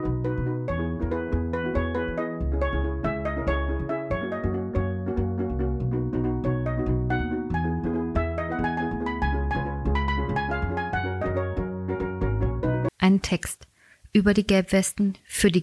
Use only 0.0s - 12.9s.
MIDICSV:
0, 0, Header, 1, 4, 480
1, 0, Start_track
1, 0, Tempo, 426743
1, 766, Time_signature, 4, 2, 24, 8
1, 14494, End_track
2, 0, Start_track
2, 0, Title_t, "Steel pan"
2, 0, Program_c, 0, 114
2, 0, Note_on_c, 0, 75, 92
2, 276, Note_on_c, 0, 71, 81
2, 300, Note_off_c, 0, 75, 0
2, 504, Note_off_c, 0, 71, 0
2, 766, Note_on_c, 0, 73, 90
2, 1254, Note_on_c, 0, 71, 85
2, 1262, Note_off_c, 0, 73, 0
2, 1475, Note_off_c, 0, 71, 0
2, 1727, Note_on_c, 0, 71, 100
2, 1952, Note_off_c, 0, 71, 0
2, 1972, Note_on_c, 0, 73, 100
2, 2080, Note_off_c, 0, 73, 0
2, 2189, Note_on_c, 0, 71, 95
2, 2302, Note_off_c, 0, 71, 0
2, 2448, Note_on_c, 0, 75, 93
2, 2942, Note_on_c, 0, 73, 95
2, 2946, Note_off_c, 0, 75, 0
2, 3425, Note_on_c, 0, 76, 92
2, 3433, Note_off_c, 0, 73, 0
2, 3643, Note_off_c, 0, 76, 0
2, 3659, Note_on_c, 0, 75, 99
2, 3904, Note_off_c, 0, 75, 0
2, 3910, Note_on_c, 0, 73, 99
2, 4350, Note_off_c, 0, 73, 0
2, 4379, Note_on_c, 0, 76, 81
2, 4601, Note_off_c, 0, 76, 0
2, 4623, Note_on_c, 0, 73, 97
2, 4857, Note_on_c, 0, 75, 82
2, 4867, Note_off_c, 0, 73, 0
2, 5342, Note_on_c, 0, 73, 78
2, 5352, Note_off_c, 0, 75, 0
2, 5563, Note_off_c, 0, 73, 0
2, 7252, Note_on_c, 0, 73, 80
2, 7478, Note_off_c, 0, 73, 0
2, 7492, Note_on_c, 0, 75, 85
2, 7989, Note_off_c, 0, 75, 0
2, 7990, Note_on_c, 0, 78, 100
2, 8477, Note_off_c, 0, 78, 0
2, 8483, Note_on_c, 0, 80, 84
2, 8694, Note_off_c, 0, 80, 0
2, 9178, Note_on_c, 0, 76, 100
2, 9286, Note_off_c, 0, 76, 0
2, 9424, Note_on_c, 0, 75, 97
2, 9579, Note_on_c, 0, 78, 70
2, 9585, Note_off_c, 0, 75, 0
2, 9719, Note_on_c, 0, 80, 95
2, 9726, Note_off_c, 0, 78, 0
2, 9795, Note_off_c, 0, 80, 0
2, 9868, Note_on_c, 0, 80, 88
2, 10195, Note_on_c, 0, 83, 95
2, 10211, Note_off_c, 0, 80, 0
2, 10353, Note_off_c, 0, 83, 0
2, 10369, Note_on_c, 0, 80, 102
2, 10681, Note_off_c, 0, 80, 0
2, 10694, Note_on_c, 0, 80, 100
2, 11187, Note_off_c, 0, 80, 0
2, 11194, Note_on_c, 0, 83, 108
2, 11327, Note_off_c, 0, 83, 0
2, 11340, Note_on_c, 0, 83, 104
2, 11633, Note_off_c, 0, 83, 0
2, 11656, Note_on_c, 0, 80, 112
2, 11818, Note_off_c, 0, 80, 0
2, 11825, Note_on_c, 0, 77, 94
2, 12116, Note_on_c, 0, 80, 88
2, 12146, Note_off_c, 0, 77, 0
2, 12191, Note_off_c, 0, 80, 0
2, 12298, Note_on_c, 0, 78, 105
2, 12615, Note_on_c, 0, 75, 83
2, 12622, Note_off_c, 0, 78, 0
2, 12685, Note_off_c, 0, 75, 0
2, 12786, Note_on_c, 0, 73, 78
2, 13929, Note_off_c, 0, 73, 0
2, 14206, Note_on_c, 0, 71, 87
2, 14215, Note_on_c, 0, 63, 68
2, 14433, Note_off_c, 0, 63, 0
2, 14452, Note_off_c, 0, 71, 0
2, 14452, Note_on_c, 0, 73, 85
2, 14459, Note_on_c, 0, 64, 64
2, 14494, Note_off_c, 0, 64, 0
2, 14494, Note_off_c, 0, 73, 0
2, 14494, End_track
3, 0, Start_track
3, 0, Title_t, "Steel pan"
3, 0, Program_c, 1, 114
3, 27, Note_on_c, 1, 63, 64
3, 32, Note_on_c, 1, 66, 61
3, 41, Note_on_c, 1, 71, 72
3, 186, Note_off_c, 1, 63, 0
3, 189, Note_off_c, 1, 66, 0
3, 193, Note_off_c, 1, 71, 0
3, 279, Note_on_c, 1, 63, 66
3, 283, Note_on_c, 1, 66, 62
3, 291, Note_on_c, 1, 71, 78
3, 432, Note_off_c, 1, 63, 0
3, 435, Note_off_c, 1, 66, 0
3, 438, Note_off_c, 1, 71, 0
3, 518, Note_on_c, 1, 63, 65
3, 520, Note_on_c, 1, 66, 62
3, 531, Note_on_c, 1, 71, 69
3, 740, Note_off_c, 1, 63, 0
3, 741, Note_off_c, 1, 66, 0
3, 746, Note_off_c, 1, 71, 0
3, 874, Note_on_c, 1, 59, 59
3, 888, Note_on_c, 1, 64, 63
3, 892, Note_on_c, 1, 68, 72
3, 1023, Note_off_c, 1, 59, 0
3, 1030, Note_off_c, 1, 64, 0
3, 1032, Note_off_c, 1, 68, 0
3, 1117, Note_on_c, 1, 59, 68
3, 1128, Note_on_c, 1, 64, 68
3, 1138, Note_on_c, 1, 70, 78
3, 1194, Note_off_c, 1, 59, 0
3, 1199, Note_off_c, 1, 64, 0
3, 1204, Note_off_c, 1, 70, 0
3, 1239, Note_on_c, 1, 59, 63
3, 1248, Note_on_c, 1, 64, 71
3, 1258, Note_on_c, 1, 68, 76
3, 1394, Note_off_c, 1, 59, 0
3, 1398, Note_off_c, 1, 64, 0
3, 1404, Note_off_c, 1, 68, 0
3, 1466, Note_on_c, 1, 59, 68
3, 1483, Note_on_c, 1, 64, 60
3, 1486, Note_on_c, 1, 68, 78
3, 1695, Note_off_c, 1, 59, 0
3, 1704, Note_off_c, 1, 64, 0
3, 1706, Note_off_c, 1, 68, 0
3, 1842, Note_on_c, 1, 59, 65
3, 1857, Note_on_c, 1, 64, 61
3, 1867, Note_on_c, 1, 66, 82
3, 1918, Note_off_c, 1, 59, 0
3, 1925, Note_off_c, 1, 64, 0
3, 1930, Note_off_c, 1, 66, 0
3, 1952, Note_on_c, 1, 59, 71
3, 1958, Note_on_c, 1, 64, 61
3, 1964, Note_on_c, 1, 68, 74
3, 2111, Note_off_c, 1, 59, 0
3, 2115, Note_off_c, 1, 64, 0
3, 2118, Note_off_c, 1, 68, 0
3, 2196, Note_on_c, 1, 59, 74
3, 2207, Note_on_c, 1, 64, 60
3, 2212, Note_on_c, 1, 68, 75
3, 2354, Note_off_c, 1, 59, 0
3, 2360, Note_off_c, 1, 64, 0
3, 2362, Note_off_c, 1, 68, 0
3, 2445, Note_on_c, 1, 59, 68
3, 2458, Note_on_c, 1, 64, 62
3, 2466, Note_on_c, 1, 68, 74
3, 2667, Note_off_c, 1, 59, 0
3, 2673, Note_off_c, 1, 64, 0
3, 2677, Note_off_c, 1, 68, 0
3, 2832, Note_on_c, 1, 61, 64
3, 2837, Note_on_c, 1, 64, 52
3, 2846, Note_on_c, 1, 68, 77
3, 2964, Note_off_c, 1, 61, 0
3, 2967, Note_off_c, 1, 64, 0
3, 2971, Note_off_c, 1, 68, 0
3, 3062, Note_on_c, 1, 61, 73
3, 3075, Note_on_c, 1, 64, 68
3, 3083, Note_on_c, 1, 68, 80
3, 3129, Note_off_c, 1, 61, 0
3, 3135, Note_off_c, 1, 64, 0
3, 3139, Note_off_c, 1, 68, 0
3, 3178, Note_on_c, 1, 61, 62
3, 3192, Note_on_c, 1, 64, 62
3, 3202, Note_on_c, 1, 68, 78
3, 3326, Note_off_c, 1, 61, 0
3, 3333, Note_off_c, 1, 64, 0
3, 3338, Note_off_c, 1, 68, 0
3, 3410, Note_on_c, 1, 61, 69
3, 3422, Note_on_c, 1, 64, 60
3, 3432, Note_on_c, 1, 68, 81
3, 3630, Note_off_c, 1, 61, 0
3, 3636, Note_off_c, 1, 64, 0
3, 3641, Note_off_c, 1, 68, 0
3, 3784, Note_on_c, 1, 61, 76
3, 3791, Note_on_c, 1, 64, 65
3, 3802, Note_on_c, 1, 70, 79
3, 3851, Note_off_c, 1, 61, 0
3, 3854, Note_off_c, 1, 64, 0
3, 3860, Note_off_c, 1, 70, 0
3, 3898, Note_on_c, 1, 61, 64
3, 3913, Note_on_c, 1, 64, 65
3, 3921, Note_on_c, 1, 68, 72
3, 4047, Note_off_c, 1, 61, 0
3, 4054, Note_off_c, 1, 64, 0
3, 4058, Note_off_c, 1, 68, 0
3, 4139, Note_on_c, 1, 61, 69
3, 4152, Note_on_c, 1, 64, 65
3, 4162, Note_on_c, 1, 68, 79
3, 4287, Note_off_c, 1, 61, 0
3, 4294, Note_off_c, 1, 64, 0
3, 4299, Note_off_c, 1, 68, 0
3, 4381, Note_on_c, 1, 61, 67
3, 4391, Note_on_c, 1, 64, 67
3, 4395, Note_on_c, 1, 68, 75
3, 4596, Note_off_c, 1, 61, 0
3, 4601, Note_off_c, 1, 64, 0
3, 4603, Note_off_c, 1, 68, 0
3, 4738, Note_on_c, 1, 58, 69
3, 4751, Note_on_c, 1, 61, 59
3, 4764, Note_on_c, 1, 66, 68
3, 4879, Note_off_c, 1, 58, 0
3, 4886, Note_off_c, 1, 61, 0
3, 4892, Note_off_c, 1, 66, 0
3, 4983, Note_on_c, 1, 58, 77
3, 4992, Note_on_c, 1, 61, 61
3, 5001, Note_on_c, 1, 66, 85
3, 5051, Note_off_c, 1, 58, 0
3, 5056, Note_off_c, 1, 61, 0
3, 5060, Note_off_c, 1, 66, 0
3, 5096, Note_on_c, 1, 58, 64
3, 5104, Note_on_c, 1, 61, 64
3, 5109, Note_on_c, 1, 66, 83
3, 5247, Note_off_c, 1, 58, 0
3, 5251, Note_off_c, 1, 61, 0
3, 5253, Note_off_c, 1, 66, 0
3, 5327, Note_on_c, 1, 58, 74
3, 5338, Note_on_c, 1, 61, 68
3, 5348, Note_on_c, 1, 66, 82
3, 5550, Note_off_c, 1, 58, 0
3, 5555, Note_off_c, 1, 61, 0
3, 5560, Note_off_c, 1, 66, 0
3, 5695, Note_on_c, 1, 58, 72
3, 5703, Note_on_c, 1, 61, 80
3, 5714, Note_on_c, 1, 66, 96
3, 5767, Note_off_c, 1, 58, 0
3, 5771, Note_off_c, 1, 61, 0
3, 5777, Note_off_c, 1, 66, 0
3, 5808, Note_on_c, 1, 58, 84
3, 5816, Note_on_c, 1, 61, 68
3, 5827, Note_on_c, 1, 66, 85
3, 5963, Note_off_c, 1, 58, 0
3, 5967, Note_off_c, 1, 61, 0
3, 5972, Note_off_c, 1, 66, 0
3, 6050, Note_on_c, 1, 58, 88
3, 6063, Note_on_c, 1, 61, 81
3, 6073, Note_on_c, 1, 66, 93
3, 6204, Note_off_c, 1, 58, 0
3, 6211, Note_off_c, 1, 61, 0
3, 6215, Note_off_c, 1, 66, 0
3, 6287, Note_on_c, 1, 58, 84
3, 6295, Note_on_c, 1, 61, 71
3, 6303, Note_on_c, 1, 66, 89
3, 6510, Note_off_c, 1, 58, 0
3, 6514, Note_off_c, 1, 61, 0
3, 6518, Note_off_c, 1, 66, 0
3, 6652, Note_on_c, 1, 59, 79
3, 6666, Note_on_c, 1, 63, 68
3, 6672, Note_on_c, 1, 66, 86
3, 6797, Note_off_c, 1, 59, 0
3, 6804, Note_off_c, 1, 63, 0
3, 6807, Note_off_c, 1, 66, 0
3, 6894, Note_on_c, 1, 59, 92
3, 6904, Note_on_c, 1, 63, 83
3, 6914, Note_on_c, 1, 66, 90
3, 6967, Note_off_c, 1, 59, 0
3, 6972, Note_off_c, 1, 63, 0
3, 6977, Note_off_c, 1, 66, 0
3, 7014, Note_on_c, 1, 59, 77
3, 7021, Note_on_c, 1, 63, 78
3, 7028, Note_on_c, 1, 66, 94
3, 7166, Note_off_c, 1, 59, 0
3, 7169, Note_off_c, 1, 63, 0
3, 7173, Note_off_c, 1, 66, 0
3, 7242, Note_on_c, 1, 59, 71
3, 7258, Note_on_c, 1, 63, 61
3, 7266, Note_on_c, 1, 66, 81
3, 7467, Note_off_c, 1, 59, 0
3, 7476, Note_off_c, 1, 63, 0
3, 7479, Note_off_c, 1, 66, 0
3, 7620, Note_on_c, 1, 59, 77
3, 7634, Note_on_c, 1, 63, 61
3, 7639, Note_on_c, 1, 66, 80
3, 7690, Note_off_c, 1, 59, 0
3, 7697, Note_off_c, 1, 63, 0
3, 7699, Note_off_c, 1, 66, 0
3, 7730, Note_on_c, 1, 59, 64
3, 7741, Note_on_c, 1, 63, 59
3, 7752, Note_on_c, 1, 66, 79
3, 7884, Note_off_c, 1, 59, 0
3, 7889, Note_off_c, 1, 63, 0
3, 7895, Note_off_c, 1, 66, 0
3, 7985, Note_on_c, 1, 59, 73
3, 7989, Note_on_c, 1, 63, 65
3, 8000, Note_on_c, 1, 66, 76
3, 8131, Note_off_c, 1, 59, 0
3, 8133, Note_off_c, 1, 63, 0
3, 8139, Note_off_c, 1, 66, 0
3, 8216, Note_on_c, 1, 59, 66
3, 8226, Note_on_c, 1, 63, 64
3, 8241, Note_on_c, 1, 66, 77
3, 8434, Note_off_c, 1, 59, 0
3, 8439, Note_off_c, 1, 63, 0
3, 8447, Note_off_c, 1, 66, 0
3, 8590, Note_on_c, 1, 59, 74
3, 8598, Note_on_c, 1, 64, 60
3, 8605, Note_on_c, 1, 68, 71
3, 8725, Note_off_c, 1, 59, 0
3, 8729, Note_off_c, 1, 64, 0
3, 8733, Note_off_c, 1, 68, 0
3, 8824, Note_on_c, 1, 59, 88
3, 8830, Note_on_c, 1, 64, 78
3, 8847, Note_on_c, 1, 68, 96
3, 8892, Note_off_c, 1, 59, 0
3, 8895, Note_off_c, 1, 64, 0
3, 8903, Note_off_c, 1, 68, 0
3, 8923, Note_on_c, 1, 59, 83
3, 8933, Note_on_c, 1, 64, 78
3, 8946, Note_on_c, 1, 68, 99
3, 9080, Note_off_c, 1, 59, 0
3, 9085, Note_off_c, 1, 64, 0
3, 9091, Note_off_c, 1, 68, 0
3, 9161, Note_on_c, 1, 59, 70
3, 9179, Note_on_c, 1, 64, 69
3, 9184, Note_on_c, 1, 68, 81
3, 9386, Note_off_c, 1, 59, 0
3, 9395, Note_off_c, 1, 64, 0
3, 9397, Note_off_c, 1, 68, 0
3, 9546, Note_on_c, 1, 59, 67
3, 9555, Note_on_c, 1, 64, 65
3, 9564, Note_on_c, 1, 71, 77
3, 9612, Note_off_c, 1, 59, 0
3, 9617, Note_off_c, 1, 64, 0
3, 9621, Note_off_c, 1, 71, 0
3, 9644, Note_on_c, 1, 59, 60
3, 9655, Note_on_c, 1, 64, 55
3, 9668, Note_on_c, 1, 68, 73
3, 9799, Note_off_c, 1, 59, 0
3, 9805, Note_off_c, 1, 64, 0
3, 9812, Note_off_c, 1, 68, 0
3, 9898, Note_on_c, 1, 59, 78
3, 9916, Note_on_c, 1, 64, 64
3, 9923, Note_on_c, 1, 68, 82
3, 10046, Note_off_c, 1, 59, 0
3, 10055, Note_off_c, 1, 64, 0
3, 10059, Note_off_c, 1, 68, 0
3, 10126, Note_on_c, 1, 59, 73
3, 10131, Note_on_c, 1, 64, 56
3, 10140, Note_on_c, 1, 68, 77
3, 10347, Note_off_c, 1, 59, 0
3, 10350, Note_off_c, 1, 64, 0
3, 10354, Note_off_c, 1, 68, 0
3, 10488, Note_on_c, 1, 61, 68
3, 10505, Note_on_c, 1, 65, 60
3, 10508, Note_on_c, 1, 68, 79
3, 10632, Note_off_c, 1, 61, 0
3, 10641, Note_off_c, 1, 65, 0
3, 10642, Note_off_c, 1, 68, 0
3, 10735, Note_on_c, 1, 61, 72
3, 10750, Note_on_c, 1, 65, 70
3, 10756, Note_on_c, 1, 71, 80
3, 10805, Note_off_c, 1, 61, 0
3, 10813, Note_off_c, 1, 65, 0
3, 10816, Note_off_c, 1, 71, 0
3, 10852, Note_on_c, 1, 61, 69
3, 10857, Note_on_c, 1, 65, 65
3, 10869, Note_on_c, 1, 71, 79
3, 11002, Note_off_c, 1, 61, 0
3, 11005, Note_off_c, 1, 65, 0
3, 11011, Note_off_c, 1, 71, 0
3, 11080, Note_on_c, 1, 61, 70
3, 11095, Note_on_c, 1, 65, 67
3, 11099, Note_on_c, 1, 68, 86
3, 11303, Note_off_c, 1, 61, 0
3, 11311, Note_off_c, 1, 65, 0
3, 11313, Note_off_c, 1, 68, 0
3, 11442, Note_on_c, 1, 61, 76
3, 11448, Note_on_c, 1, 65, 68
3, 11458, Note_on_c, 1, 68, 77
3, 11518, Note_off_c, 1, 61, 0
3, 11521, Note_off_c, 1, 65, 0
3, 11526, Note_off_c, 1, 68, 0
3, 11561, Note_on_c, 1, 61, 62
3, 11563, Note_on_c, 1, 65, 66
3, 11572, Note_on_c, 1, 68, 69
3, 11716, Note_off_c, 1, 61, 0
3, 11717, Note_off_c, 1, 65, 0
3, 11721, Note_off_c, 1, 68, 0
3, 11790, Note_on_c, 1, 61, 78
3, 11803, Note_on_c, 1, 65, 73
3, 11810, Note_on_c, 1, 68, 84
3, 11950, Note_off_c, 1, 61, 0
3, 11956, Note_off_c, 1, 65, 0
3, 11960, Note_off_c, 1, 68, 0
3, 12030, Note_on_c, 1, 61, 78
3, 12044, Note_on_c, 1, 65, 65
3, 12052, Note_on_c, 1, 68, 74
3, 12257, Note_off_c, 1, 61, 0
3, 12264, Note_off_c, 1, 65, 0
3, 12268, Note_off_c, 1, 68, 0
3, 12413, Note_on_c, 1, 61, 67
3, 12425, Note_on_c, 1, 66, 65
3, 12431, Note_on_c, 1, 70, 80
3, 12552, Note_off_c, 1, 61, 0
3, 12558, Note_off_c, 1, 66, 0
3, 12561, Note_off_c, 1, 70, 0
3, 12638, Note_on_c, 1, 61, 78
3, 12648, Note_on_c, 1, 66, 65
3, 12659, Note_on_c, 1, 70, 76
3, 12714, Note_off_c, 1, 61, 0
3, 12719, Note_off_c, 1, 66, 0
3, 12725, Note_off_c, 1, 70, 0
3, 12759, Note_on_c, 1, 61, 70
3, 12768, Note_on_c, 1, 66, 66
3, 12779, Note_on_c, 1, 70, 81
3, 12913, Note_off_c, 1, 61, 0
3, 12918, Note_off_c, 1, 66, 0
3, 12923, Note_off_c, 1, 70, 0
3, 13009, Note_on_c, 1, 61, 73
3, 13018, Note_on_c, 1, 66, 65
3, 13024, Note_on_c, 1, 70, 84
3, 13225, Note_off_c, 1, 61, 0
3, 13229, Note_off_c, 1, 66, 0
3, 13232, Note_off_c, 1, 70, 0
3, 13368, Note_on_c, 1, 61, 86
3, 13373, Note_on_c, 1, 66, 88
3, 13385, Note_on_c, 1, 70, 96
3, 13438, Note_off_c, 1, 61, 0
3, 13441, Note_off_c, 1, 66, 0
3, 13447, Note_off_c, 1, 70, 0
3, 13494, Note_on_c, 1, 61, 77
3, 13498, Note_on_c, 1, 66, 70
3, 13507, Note_on_c, 1, 70, 102
3, 13640, Note_off_c, 1, 61, 0
3, 13642, Note_off_c, 1, 66, 0
3, 13646, Note_off_c, 1, 70, 0
3, 13732, Note_on_c, 1, 61, 85
3, 13738, Note_on_c, 1, 66, 78
3, 13745, Note_on_c, 1, 70, 109
3, 13878, Note_off_c, 1, 61, 0
3, 13881, Note_off_c, 1, 66, 0
3, 13885, Note_off_c, 1, 70, 0
3, 13954, Note_on_c, 1, 61, 80
3, 13962, Note_on_c, 1, 66, 77
3, 13973, Note_on_c, 1, 73, 98
3, 14177, Note_off_c, 1, 61, 0
3, 14181, Note_off_c, 1, 66, 0
3, 14186, Note_off_c, 1, 73, 0
3, 14317, Note_on_c, 1, 63, 66
3, 14326, Note_on_c, 1, 66, 56
3, 14336, Note_on_c, 1, 71, 76
3, 14392, Note_off_c, 1, 63, 0
3, 14396, Note_off_c, 1, 66, 0
3, 14401, Note_off_c, 1, 71, 0
3, 14428, Note_on_c, 1, 63, 70
3, 14440, Note_on_c, 1, 66, 61
3, 14446, Note_on_c, 1, 71, 80
3, 14494, Note_off_c, 1, 63, 0
3, 14494, Note_off_c, 1, 66, 0
3, 14494, Note_off_c, 1, 71, 0
3, 14494, End_track
4, 0, Start_track
4, 0, Title_t, "Upright bass"
4, 0, Program_c, 2, 32
4, 56, Note_on_c, 2, 35, 86
4, 366, Note_off_c, 2, 35, 0
4, 422, Note_on_c, 2, 47, 77
4, 720, Note_off_c, 2, 47, 0
4, 777, Note_on_c, 2, 40, 83
4, 1088, Note_off_c, 2, 40, 0
4, 1147, Note_on_c, 2, 40, 84
4, 1444, Note_off_c, 2, 40, 0
4, 1489, Note_on_c, 2, 40, 98
4, 1901, Note_off_c, 2, 40, 0
4, 1970, Note_on_c, 2, 40, 90
4, 2286, Note_off_c, 2, 40, 0
4, 2338, Note_on_c, 2, 52, 70
4, 2641, Note_off_c, 2, 52, 0
4, 2705, Note_on_c, 2, 37, 79
4, 3015, Note_off_c, 2, 37, 0
4, 3066, Note_on_c, 2, 37, 79
4, 3366, Note_off_c, 2, 37, 0
4, 3420, Note_on_c, 2, 37, 89
4, 3829, Note_off_c, 2, 37, 0
4, 3899, Note_on_c, 2, 37, 84
4, 4212, Note_off_c, 2, 37, 0
4, 4267, Note_on_c, 2, 49, 76
4, 4568, Note_off_c, 2, 49, 0
4, 4616, Note_on_c, 2, 42, 83
4, 4931, Note_off_c, 2, 42, 0
4, 4988, Note_on_c, 2, 42, 86
4, 5288, Note_off_c, 2, 42, 0
4, 5349, Note_on_c, 2, 42, 101
4, 5755, Note_off_c, 2, 42, 0
4, 5817, Note_on_c, 2, 42, 90
4, 6132, Note_off_c, 2, 42, 0
4, 6181, Note_on_c, 2, 36, 69
4, 6484, Note_off_c, 2, 36, 0
4, 6524, Note_on_c, 2, 35, 84
4, 6845, Note_off_c, 2, 35, 0
4, 6894, Note_on_c, 2, 35, 77
4, 7201, Note_off_c, 2, 35, 0
4, 7239, Note_on_c, 2, 35, 92
4, 7658, Note_off_c, 2, 35, 0
4, 7719, Note_on_c, 2, 35, 92
4, 8042, Note_off_c, 2, 35, 0
4, 8085, Note_on_c, 2, 39, 77
4, 8395, Note_off_c, 2, 39, 0
4, 8436, Note_on_c, 2, 40, 85
4, 8760, Note_off_c, 2, 40, 0
4, 8813, Note_on_c, 2, 40, 80
4, 9119, Note_off_c, 2, 40, 0
4, 9169, Note_on_c, 2, 40, 100
4, 9582, Note_off_c, 2, 40, 0
4, 9658, Note_on_c, 2, 40, 86
4, 9971, Note_off_c, 2, 40, 0
4, 10023, Note_on_c, 2, 38, 85
4, 10324, Note_off_c, 2, 38, 0
4, 10368, Note_on_c, 2, 37, 93
4, 10685, Note_off_c, 2, 37, 0
4, 10740, Note_on_c, 2, 37, 85
4, 11041, Note_off_c, 2, 37, 0
4, 11084, Note_on_c, 2, 37, 97
4, 11497, Note_off_c, 2, 37, 0
4, 11576, Note_on_c, 2, 37, 96
4, 11888, Note_off_c, 2, 37, 0
4, 11945, Note_on_c, 2, 41, 85
4, 12243, Note_off_c, 2, 41, 0
4, 12292, Note_on_c, 2, 42, 90
4, 12604, Note_off_c, 2, 42, 0
4, 12661, Note_on_c, 2, 42, 88
4, 12959, Note_off_c, 2, 42, 0
4, 13010, Note_on_c, 2, 42, 98
4, 13419, Note_off_c, 2, 42, 0
4, 13496, Note_on_c, 2, 42, 94
4, 13697, Note_off_c, 2, 42, 0
4, 13738, Note_on_c, 2, 32, 95
4, 13948, Note_off_c, 2, 32, 0
4, 13976, Note_on_c, 2, 34, 89
4, 14186, Note_off_c, 2, 34, 0
4, 14214, Note_on_c, 2, 35, 86
4, 14494, Note_off_c, 2, 35, 0
4, 14494, End_track
0, 0, End_of_file